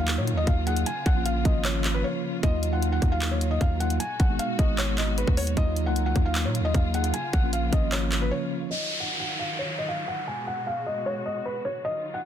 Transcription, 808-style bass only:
Already playing: D#2
0.18 A#2
0.32 D#2
0.47 D#2
1.06 A#1
1.45 G#1
2.43 D#2
3.02 D#2
3.61 D#2
4.20 G#1
4.59 G#1
5.28 D#2
5.57 D#2
5.86 C#2
6.16 D#2
6.45 A#2
6.60 D#2
6.74 D#2
7.33 A#1
7.73 G#1

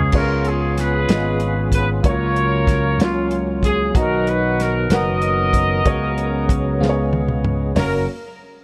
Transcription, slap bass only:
0.13 C#2
1.09 G#1
2.04 C#2
2.99 C#2
3.95 B1
4.90 F#1
5.86 C#2
6.80 C#2
7.77 F#1

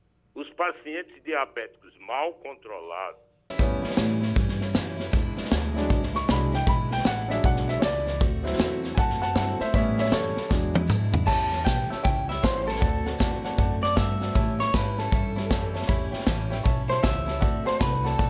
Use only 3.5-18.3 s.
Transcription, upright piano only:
3.59 G3 B3 C#4
5.76 F#3 G#3 D4
6.16 C#6
6.29 F#3 G#3 D4 B5
6.55 G5
6.69 B5
6.93 G5
7.07 F#5
7.28 F#3 G#3 D4 E5
7.45 F#5
7.69 E5
7.79 C#5 D5
8.44 F#3 C4 E4
8.95 F#5 G#5
8.99 A5
9.22 F#5 A5
9.35 F#3 C4 E4 F#5 A5
9.61 C5 E5
9.72 G3 B3 C#4 C#5 E5
9.99 C#5 E5
10.12 A4 C#5
10.49 F#3 G#3 D4
11.27 C#5 E5 A5
11.51 C#5 E5 A5
11.66 C#5 E5 A5
11.90 C#5 E5 A5
12.03 C#5 E5 A5
12.28 C#5 E5 B5
12.42 C#5 E5 F#5
12.66 C#5 E5 A5
12.80 D5 F#5 A5
13.06 D5 F#5 A5
13.20 D5 F#5 A5
13.44 D5 F#5 A5
13.58 D5 F#5 A5
13.83 D5 F#5 A5
13.97 D5 F#5 A5
14.21 D5 F#5 A5
14.35 C#5 E5 A5
14.59 C#5 E5 B5
14.74 C#5 E5 A5
14.97 C#5 E5 A5
15.12 C#5 E5 A5
15.36 C#5 E5 A5
15.50 C#5 E5 A5
15.74 C#5 E5 A5
15.87 C#5 E5 B5
16.11 C#5 E5 G5
16.25 C#5 E5 A5
16.50 C#5 E5 G5
16.63 C#5 E5 A5
16.88 C#5 E5 A5
17.02 C#5 E5 A5
17.26 C#5 E5 A5
17.40 D5 F#5 A5
17.64 D5 F#5 A5
17.79 D5 F#5 A5
18.04 D5 F#5 A5
18.18 D5 F#5 A5

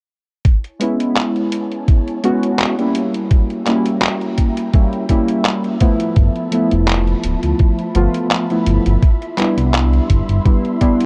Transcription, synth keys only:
0.79 G#3 B3 C#4 E4
2.23 G#3 B3 C#4 F#4
2.78 G3 A#3 C#4 E4
3.65 G3 A#3 C#4 E4
4.73 G3 A#3 C#4 E4
5.09 G3 A#3 C#4 E4
5.80 F3 A3 B3 E4
6.51 F3 A3 B3 E4
7.95 F3 A3 B3 F4
8.50 F3 A3 B3 E4
9.37 G3 B3 D4 E4
10.44 G3 B3 D4 E4
10.80 G3 B3 D4 E4

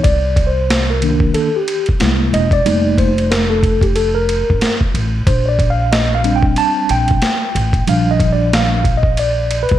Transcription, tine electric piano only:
0.04 D5
0.47 C5
0.90 A#4
1.02 D#3 A#3 D4
1.34 A4
1.56 G4
2.00 G#3 A#3 E4
2.34 D#5
2.53 D5
2.65 G3 A#3 D#4
2.99 C5
3.31 A#4
3.50 A4
3.83 G4
3.96 A4
4.15 A#4
5.27 C5
5.46 C#5 D5
5.70 F5
5.92 D#5
6.15 F5
6.24 G3 C4 D4
6.36 G5
6.58 A5
6.91 G5
7.87 F3 G3 D4 F5
8.11 D#5
8.33 D5
8.54 F5
8.97 D#5
9.19 D5
9.63 B4

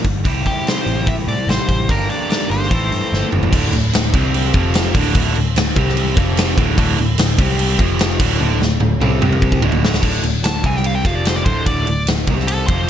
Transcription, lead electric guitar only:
0.47 G4
0.68 C5
1.08 E5
1.28 D5
1.50 C5
1.90 A#4
2.09 D5
2.31 D5
2.51 C5
10.44 A5
10.66 G#5
10.77 G5
10.86 F5
10.95 G5
11.05 F5
11.15 D5
11.26 C5
11.36 D5
11.45 C5
11.66 D5
12.47 A4
12.67 C5

